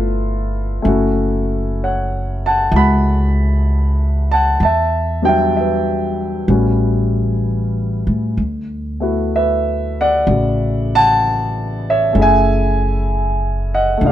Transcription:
Already playing: G1 A3 B3 E4 F4 B4 E5
0.82 F#1 A3 C#4 E4
0.88 F#4
1.84 C#5 F#5
2.46 F#5 A5
2.71 C#2 E4 F#4
2.76 F#5 B5
4.32 F#5 A5
4.60 E2 A5
4.65 E5
5.22 F#3 G3 B3 D4 G5
5.29 E5
5.57 B4 E5
6.48 A1 G3 B3 C#4 F#4
8.07 A2
8.37 D2
9.00 A3 B3 E4 F#4
9.36 B4 E5
10.01 D5 F#5
10.27 A1 C#3 F#4
10.95 F#5 A5
11.90 C#5 E5
12.13 F#1 A3 C#4 E4
12.18 G#4 E5 G#5
13.74 D#5 F#5
13.97 F1 A3
14.01 D4 D#4
14.06 G4 D5 F5

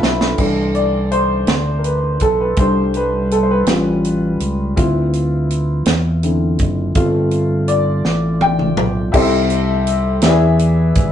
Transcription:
Already playing: G2 E4 F4 A4 B4 G5 B5
0.02 B1 E5, snare
0.21 snare
0.38 C2 E3 A3 D4, kick, crash
0.75 D5, closed hi-hat
1.12 C5, closed hi-hat
1.47 D2, snare, closed hi-hat
1.78 A#4
1.84 B4, closed hi-hat
2.20 B1 A4, kick, closed hi-hat
2.41 B4
2.56 C2 G3 A3 D4 C5, kick, closed hi-hat
2.94 B4, closed hi-hat
3.31 A4, closed hi-hat
3.43 C5
3.51 B4
3.66 A1 G3 C#4 F4, snare, closed hi-hat
4.04 closed hi-hat
4.40 C#2, closed hi-hat
4.76 D2 C4 E4 F4, kick, closed hi-hat
5.13 closed hi-hat
5.50 closed hi-hat
5.85 E2, snare, closed hi-hat
6.23 D3 C4 E4, closed hi-hat
6.59 F#1, kick, closed hi-hat
6.95 G1 A3 C4 F4, kick, closed hi-hat
7.31 closed hi-hat
7.68 D5, closed hi-hat
8.04 A1, snare
8.41 G5, high tom
8.59 mid tom
8.77 B1, mid tom
9.12 C2 C3 E4 G4 A4 C5 D#5, kick, crash
9.22 E5
9.50 closed hi-hat
9.87 closed hi-hat
10.21 E2 E3 E4 G4 B4 D5, snare, closed hi-hat
10.26 E5
10.30 G#4
10.59 closed hi-hat
10.95 G#1, kick, closed hi-hat

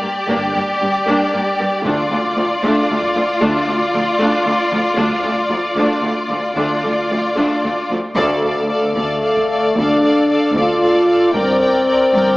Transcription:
Already playing: G4 D5
0.01 G2 G3 A#3
0.27 G1 G2 A#3 D4
0.54 G2 A#3
0.80 G2 G3 A#3
1.06 G2 A#3 D4
1.32 G2 A#3
1.59 G2 G3 A#3
1.85 D2 A3 D4 F4 D5, taiko
2.11 D2 A3
2.36 D2 F3 A3
2.63 D2 A3 D4
2.90 D2 A3
3.03 taiko
3.15 D2 F3 A3
3.41 D2 A3 D4
3.67 D2 A3
3.94 D2 F3 A3
4.18 D2 A3 D4
4.45 D2 A3
4.72 D2 F3 A3
4.98 D2 A3 D4, taiko
5.24 D2 A3
5.49 D2 F3 A3
5.76 D2 A3 D4
6.02 D2 A3
6.29 D2 F3 A3
6.56 D2 A3 D4 F4 D5
6.83 D2 A3
7.10 D2 F3 A3
7.36 D2 A3 D4
7.63 D2 A3
7.90 D2 F3 A3
8.16 D2 A3 A4 D5 F5, taiko
8.43 A4 D5 F5
8.68 A4 D5 F5
8.95 D2 A4 D5 F5
9.22 A4 D5 F5
9.37 taiko
9.50 A4 D5 F5
9.76 D2 D4 A4 D5 F5
10.03 A4 D5 F5
10.29 A4 D5 F5
10.55 D2 F4 A4 D5 F5
10.82 A4 D5 F5
11.07 A4 D5 F5
11.33 G1 G2 C4 A#4 D5 G5, taiko
11.60 A#4 D5 G5
11.87 A#4 D5 G5
12.13 G1 G2 A#4 D5 G5

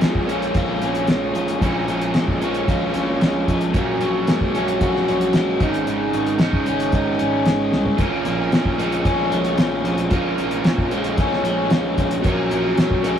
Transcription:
Already playing: A#2 F3 A#3 C#4
0.01 A#2 G#3, snare, closed hi-hat
0.15 kick
0.26 A#1 A#2 F3 A#3 C#4, closed hi-hat
0.42 closed hi-hat
0.54 A#1 F4, kick, closed hi-hat
0.82 A#1 C#4, closed hi-hat
0.95 closed hi-hat
1.07 A#1 G#3, snare, closed hi-hat
1.34 A#1 F3, closed hi-hat
1.48 closed hi-hat
1.61 A#1 A#2 F3 A#3 C#4, kick, closed hi-hat
1.88 A#1 F3, closed hi-hat
2.01 closed hi-hat
2.14 A#2 G#3, snare, closed hi-hat
2.28 kick
2.40 A#1 A#2 F3 A#3 C#4, closed hi-hat
2.54 closed hi-hat
2.68 A#1 F4, kick, closed hi-hat
2.94 A#1 C#4, closed hi-hat
3.20 A#1 G#3, snare, closed hi-hat
3.48 A#1 F3, kick, closed hi-hat
3.61 closed hi-hat
3.73 A#1 A#2 F#3 A#3 C#4, kick, closed hi-hat
4.01 A#1 F#3, closed hi-hat
4.27 A#2 G#3, snare, closed hi-hat
4.41 kick
4.53 A#1 A#2 F#3 A#3 C#4, closed hi-hat
4.68 closed hi-hat
4.80 A#1 F#4, kick, closed hi-hat
4.95 snare
5.08 A#1 C#4, closed hi-hat
5.21 closed hi-hat
5.33 A#1 G#3, snare, closed hi-hat
5.60 G#1 G#2 C#3 G#3 C#4 D#4, kick, closed hi-hat
5.74 closed hi-hat
5.87 G#1 G#2, closed hi-hat
6.13 G#1 C#3, closed hi-hat
6.26 closed hi-hat
6.38 G#2 C#3 G#3 C#4 D#4, snare, closed hi-hat
6.53 kick
6.66 G#1 C#4, closed hi-hat
6.80 closed hi-hat
6.92 G#1 D#4, kick, closed hi-hat
7.19 G#1 C#4, closed hi-hat
7.46 G#1 G#3, snare, closed hi-hat
7.72 C2 C#3, snare
7.85 floor tom
7.97 A#1 A#2 F3 A#3 C#4, kick, closed hi-hat
8.25 A#1 A#2, closed hi-hat
8.52 A#2 F3, snare, closed hi-hat
8.65 kick
8.78 A#1 A#2 F3 G#3 A#3 C#4, closed hi-hat
8.92 closed hi-hat
9.05 A#1 C#4, kick, closed hi-hat
9.31 A#1 G#3, closed hi-hat
9.45 closed hi-hat
9.57 A#1 F3, snare, closed hi-hat
9.84 A#1 A#2, closed hi-hat
9.98 closed hi-hat
10.10 A#1 A#2 F3 A#3 C#4, kick, closed hi-hat
10.38 A#1 A#2, closed hi-hat
10.51 closed hi-hat
10.63 A#2 F3, snare, closed hi-hat
10.78 kick
10.90 A#1 A#2 F3 G#3 A#3 C#4, closed hi-hat
11.04 closed hi-hat
11.18 A#1 C#4, kick, closed hi-hat
11.33 snare
11.44 A#1 G#3, closed hi-hat
11.70 A#1 F3, snare, closed hi-hat
11.98 A#1 A#2, kick, closed hi-hat
12.11 closed hi-hat
12.22 A#1 A#2 F#3 A#3 C#4, kick, closed hi-hat
12.51 A#1 A#2, closed hi-hat
12.77 A#2 F#3, snare, closed hi-hat
12.91 kick
13.03 A#1 A#2 F#3 G#3 A#3 C#4, closed hi-hat

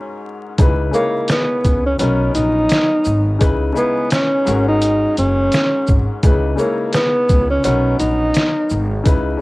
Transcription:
Already playing: G#2 G#3 C#4 F#4 A#4
0.58 C#2 C#3 G#3 D#4 E4 B4, kick, closed hi-hat, shaker
0.91 C#3 G#3 A#3 D#4 E4 C#5, shaker
1.28 B3, snare, closed hi-hat, shaker
1.64 C#2, kick, closed hi-hat, shaker
1.86 C#4
1.99 B1 F#3 B3 C#4 D#4 A#4, closed hi-hat, shaker
2.35 A#1 D#4, closed hi-hat, shaker
2.69 snare, closed hi-hat, shaker
3.05 G#1, shaker
3.39 C#2 C#3 G#3 D#4 E4 B4, kick, closed hi-hat, shaker
3.73 C#3 G#3 D#4 E4 G#4, shaker
3.77 B3
4.10 C#4, snare, closed hi-hat, shaker
4.45 G#1 G#2 G#3 C#4 F#4 A#4, closed hi-hat, shaker
4.68 D#4
4.82 closed hi-hat, shaker
5.17 F#1 C#4, closed hi-hat, shaker
5.52 snare, closed hi-hat, shaker
5.87 G#1, kick, shaker
6.23 C#2 C#3 G#3 D#4 E4 B4, kick, closed hi-hat, shaker
6.56 C#3 G#3 A#3 D#4 E4 C#5, shaker
6.93 B3, snare, closed hi-hat, shaker
7.29 C#2, kick, closed hi-hat, shaker
7.50 C#4
7.64 B1 F#3 B3 C#4 D#4 A#4, closed hi-hat, shaker
7.99 A#1 D#4, closed hi-hat, shaker
8.34 snare, closed hi-hat, shaker
8.69 G#1, shaker
9.04 C#2 C#3 G#3 D#4 E4 B4, kick, closed hi-hat, shaker
9.37 C#3 G#3

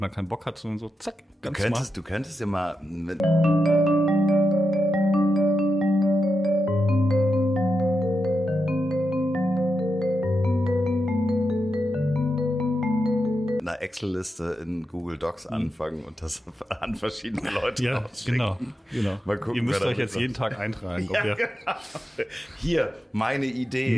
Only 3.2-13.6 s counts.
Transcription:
3.24 E3
3.44 D4
3.66 D5
3.87 D4
4.08 G3
4.29 D5
4.51 C#5
4.73 D5
4.94 G3
5.14 D4
5.36 D5
5.59 D4
5.81 G3
6.02 D5
6.23 C#5
6.45 D5
6.68 G#2
6.89 C4
7.11 C5
7.33 C4
7.56 F#3
7.80 C5
8.02 A#4
8.25 C5
8.48 D#3
8.68 C4
8.91 C5
9.13 C4
9.35 F#3
9.57 C5
9.79 A#4
10.02 C5
10.23 G2
10.45 B3
10.67 B4
10.86 B3
11.08 A3
11.29 B4
11.50 A4
11.74 B4
11.94 D3
12.16 B3
12.38 B4
12.60 B3
12.83 A3
13.06 B4
13.25 A4
13.48 B4

